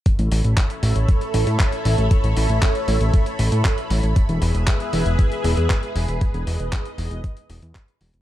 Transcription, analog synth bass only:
\new Staff \with { instrumentName = "Analog synth bass" } { \clef bass \time 4/4 \key a \lydian \tempo 4 = 117 r16 a,,16 a,,16 a,,16 r8 a,,16 a,,16 r8 a,,16 a,16 r8 a,,16 a,,16 | r16 a,,16 a,,16 a,,16 r8 a,,16 a,,16 r8 a,,16 a,16 r8 a,,16 a,,16 | r16 e,,16 e,,16 e,,16 r8 e,,16 e,,16 r8 e,,16 e,16 r8 e,,16 e,,16 | r16 e,,16 e,,16 e,,16 r8 e,,16 e,,16 r8 e,,16 e,16 r8 e,,16 e,,16 | }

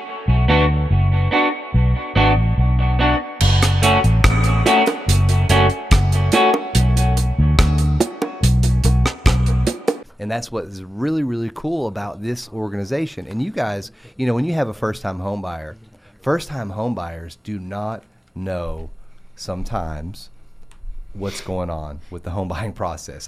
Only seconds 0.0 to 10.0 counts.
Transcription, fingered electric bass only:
\new Staff \with { instrumentName = "Fingered electric bass" } { \clef bass \time 4/4 \key fis \minor \tempo 4 = 72 r16 b,,16 d,8 fis,,8 r8 b,,16 r16 gis,,16 a,,16 b,,8. r16 | fis,,8. a,,16 a,,8 r8 fis,,8 fis,,16 r16 fis,,8 r8 | b,,8. d,16 d,8 r8 b,,8 b,,16 r16 b,,8 r8 | }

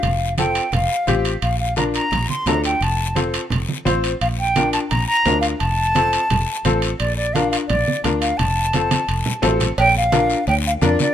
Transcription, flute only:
\new Staff \with { instrumentName = "Flute" } { \time 4/4 \key bes \major \tempo 4 = 172 f''4 g''4 f''4. r8 | f''8 f''8 bes''8 bes''4 c'''8 bes''8 g''8 | a''4 r2. | f''8 g''4 a''8 bes''8 bes''4 f''8 |
a''2.~ a''8 r8 | d''8 d''8 f''8 f''8 d''4 r8 f''8 | a''2. r4 | g''8 f''4. g''8 f''8 d''8 d''8 | }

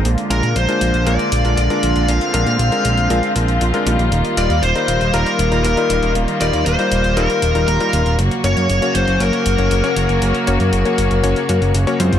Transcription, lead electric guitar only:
\new Staff \with { instrumentName = "Lead electric guitar" } { \time 4/4 \key ees \major \tempo 4 = 118 r8 bes'8 c''4 d''4 d''4 | f''8 f''2 r4. | r8 d''8 c''4 bes'4 bes'4 | r8 d''8 c''4 bes'4 bes'4 |
r8 des''4 c''8 bes'2~ | bes'2. r4 | }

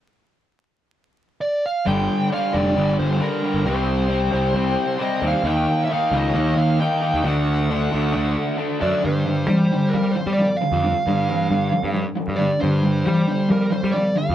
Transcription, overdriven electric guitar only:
\new Staff \with { instrumentName = "Overdriven electric guitar" } { \clef bass \time 4/4 \key g \minor \tempo 4 = 134 r1 | <g, d g>4 <g, d g>8 <g, d g>8 <g, d g>4 <g, d g>8 <g, d g>8 | <c g c'>4 <c g c'>8 <c g c'>8 <c g c'>4 <c g c'>8 <c g c'>8 | <ees bes ees'>4 <ees bes ees'>8 <ees bes ees'>8 <ees bes ees'>4 <ees bes ees'>8 <ees bes ees'>8 |
<d a d'>4 <d a d'>8 <d a d'>8 <d a d'>4 <d a d'>8 <d a d'>8 | <g, d>8 <g, d>8 <g, e>8 <g, d>8 <g, f>8 <g, f>8 <g, f>8 <g, d>8 | <g, d>8 <g, d>8 <g, e>8 <g, d>8 <g, f>8 <g, f>8 <g, f>8 <g, d>8 | <g, d>8 <g, d>8 <g, e>8 <g, d>8 <g, f>8 <g, f>8 <g, f>8 <g, d>8 | }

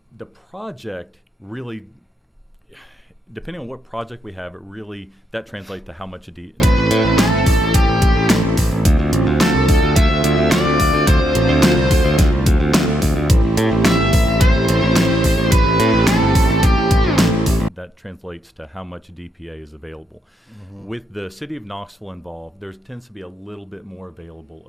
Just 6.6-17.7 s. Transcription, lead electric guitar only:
\new Staff \with { instrumentName = "Lead electric guitar" } { \time 4/4 \key a \minor \tempo 4 = 108 b'4 a'4 g'4 r4 | r4 a'4 e''4 d''4 | c''2 r2 | r4 e''4 c''2 |
b'4 a'4 g'4 r4 | }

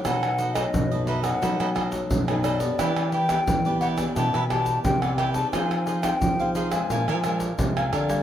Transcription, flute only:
\new Staff \with { instrumentName = "Flute" } { \time 4/4 \key e \minor \tempo 4 = 88 fis''8. dis''8. e''16 fis''4 r8. d''8~ | d''8 g''4 fis''8 a''8 a''8 g''16 fis''16 g''16 a''16 | aes''8. g''8. f''16 aes''4 r8. d''8 | }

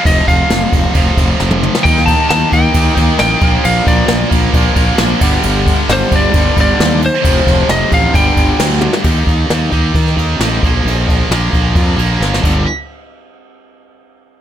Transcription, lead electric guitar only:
\new Staff \with { instrumentName = "Lead electric guitar" } { \time 4/4 \key ees \lydian \tempo 4 = 133 ees''8 f''2. r8 | g''8 a''8 a''8 g''4. g''4 | f''8 d''4 r2 r8 | r4 c''8 d''4 d''4 c''8~ |
c''4 ees''8 f''8 g''4. r8 | r1 | r1 | r1 | }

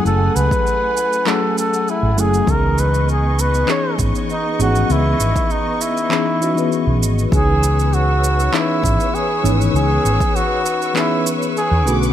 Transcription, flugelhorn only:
\new Staff \with { instrumentName = "Flugelhorn" } { \time 4/4 \key cis \minor \tempo 4 = 99 a'8 b'4. a'8 a'8 e'8 gis'8 | ais'8 b'8 gis'8 b'8 cis''8 r8 dis'8 fis'8 | e'4 dis'8 e'2 r8 | gis'4 fis'4 e'4 gis'8. r16 |
gis'4 fis'4 e'8 r8 gis'8. r16 | }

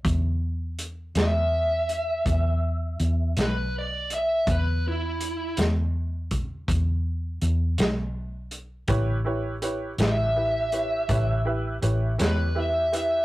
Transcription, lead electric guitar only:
\new Staff \with { instrumentName = "Lead electric guitar" } { \time 12/8 \key a \major \tempo 4. = 54 r4. e''2. b'8 d''8 e''8 | b'8 e'4 r1 r8 | r4. e''2. b'8 e''8 e''8 | }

